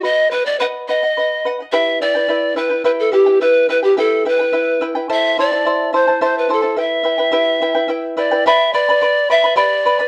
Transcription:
<<
  \new Staff \with { instrumentName = "Charango" } { \time 6/8 \key e \minor \tempo 4. = 71 <b' dis'' fis''>8 <b' dis'' fis''>16 <dis'' fis''>16 <b' dis'' fis''>8 <b' dis'' fis''>16 <dis'' fis''>16 <b' dis'' fis''>8 <b' dis'' fis''>16 <dis'' fis''>16 | <e' g' b' e'' g''>8 <e' b' e'' g''>16 <e' b' g''>16 <e' b' e'' g''>8 <e' b' e'' g''>16 <e' b' g''>16 <e' g' b' e'' g''>8 <e' b' e'' g''>16 <e' b' g''>16 | <e' b' e'' g''>8 <e' b' e'' g''>16 <e' b' g''>16 <e' g' b' e'' g''>8 <e' b' e'' g''>16 <e' b' g''>16 <e' b' e'' g''>8 <e' b' e'' g''>16 <e' b' g''>16 | <e' a' c'' e'' a''>8 <e' c'' e'' a''>16 <e' c'' a''>16 <e' c'' e'' a''>8 <e' c'' e'' a''>16 <e' c'' a''>16 <e' a' c'' e'' a''>8 <e' c'' e'' a''>16 <e' c'' a''>16 |
<e' b' e'' g''>8 <e' b' e'' g''>16 <e' b' g''>16 <e' g' b' e'' g''>8 <e' b' e'' g''>16 <e' b' g''>16 <e' b' e'' g''>8 <e' b' e'' g''>16 <e' b' g''>16 | \key g \major <g' b' d'' g'' b''>8 <b' d'' g'' b''>16 <b' d'' b''>16 <b' d'' g'' b''>8 <b' d'' g'' b''>16 <b' d'' b''>16 <g' b' d'' g'' b''>8 <b' d'' g'' b''>16 <b' d'' b''>16 | }
  \new Staff \with { instrumentName = "Pan flute" } { \time 6/8 \key e \minor dis''8 b'16 d''16 b'8 dis''4 r8 | e''8 d''4 b'8 b'16 a'16 g'8 | b'8 b'16 g'16 a'8 b'4 r8 | e''8 d''4 c''8 c''16 b'16 a'8 |
e''2~ e''8 d''8 | \key g \major e''8 d''4 e''8 d''4 | }
>>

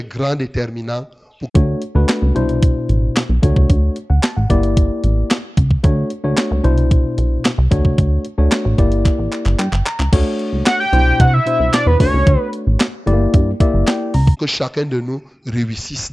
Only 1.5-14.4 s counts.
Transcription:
<<
  \new Staff \with { instrumentName = "Analog synth lead" } { \time 4/4 \key d \major \tempo 4 = 112 r1 | r1 | r1 | r1 |
r4 fis''16 g''8. fis''16 e''8. d''16 b'16 cis''8~ | cis''8 r2. r8 | }
  \new Staff \with { instrumentName = "Tine electric piano" } { \time 4/4 \key d \major << { r1 | r8. fis''16 a''16 fis''8 r2 r16 | r1 | r2. g''8 bes''8 |
r1 | r2 r8 e''8 g''8 bes''8 | } \\ { <a d' fis' cis''>8 r16 <a d' fis' b'>8. <b, d' e' c''>4. r8 <a d' fis' cis''>8~ | <a d' fis' cis''>8 r4 <bes e' g' d''>4. r4 | <a d' fis' cis''>8 r16 <a d' fis' cis''>8. <b, d' e' c''>4. r8 <a d' fis' cis''>8~ | <a d' fis' cis''>8 r16 <a d' fis' cis''>8. <bes e' g' d''>4. r4 |
<a d' fis' cis''>4~ <a d' fis' cis''>16 r16 <b, d' e' c''>8. r16 <b, d' e' c''>4 <a d' fis' cis''>8~ | <a d' fis' cis''>4 r8 <a bes e' g' d''>8. r16 <bes e' g' d''>4 r8 | } >> }
  \new Staff \with { instrumentName = "Analog synth bass" } { \clef bass \time 4/4 \key d \major d,8 r16 d,16 r16 cis,16 c,4 a,,8 r16 b,,16 d,16 cis,16 | d,8 r16 d,16 r16 a,,16 g,,4 a,,8 r8 cis,8 | d,8 r16 d,16 r16 cis,16 c,4 b,,8 r16 c,16 d,16 cis,16 | d,8 r16 d,16 r16 a,,16 g,,8. a,,16 r16 g,,16 g,16 g,,16 r16 cis,16 |
d,16 r8 cis,16 r8 c,8 c8 r16 c,16 r16 e,16 d,16 cis,16 | d,16 r8 a,,16 r8 g,,8 g,8 r16 g,,16 r8 cis,8 | }
  \new DrumStaff \with { instrumentName = "Drums" } \drummode { \time 4/4 <hh bd>8 hh8 <hc hh sn>8 hh16 hh16 <hh bd>8 hh8 <hc hh sn>8 <hh bd>16 bd16 | <hh bd>8 hh8 <hc hh sn>8 <hh bd>16 hh16 <hh bd>8 hh8 <hc hh sn>8 <hh bd>16 bd16 | <hh bd>8 hh8 <hc hh sn>8 hh16 hh16 <hh bd>8 hh8 <hc hh sn>8 <hh bd>16 bd16 | <hh bd>8 hh8 <hc hh sn>8 <hh bd>16 hh16 <hc hh bd>8 <hc hh>16 <hc hh>16 <hc hh>16 hc16 <hc hh>16 hc16 |
<cymc hh bd>8 hh8 <hc hh sn>8 hh8 <hh bd>8 hh8 <hc hh sn>8 <hho bd>8 | <hh bd>8 hh8 <hc hh sn>8 hh8 <hh bd>8 <hh bd>8 <hc hh sn>8 hho16 bd16 | }
>>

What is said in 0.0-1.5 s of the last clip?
grands déterminants pour